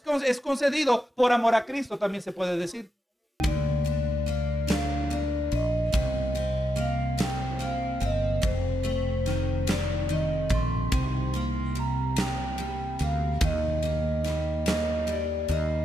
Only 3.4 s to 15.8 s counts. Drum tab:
RD |xxxxxx|xxxxxx|xxxxxx|xxxxxx|
SD |---o--|---o--|--oo--|---o--|
BD |o-----|o-----|o----o|o-----|

RD |xxxxxx|
SD |--oo--|
BD |o-----|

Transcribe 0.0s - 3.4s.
es concedido por amor a Cristo, también se puede decir.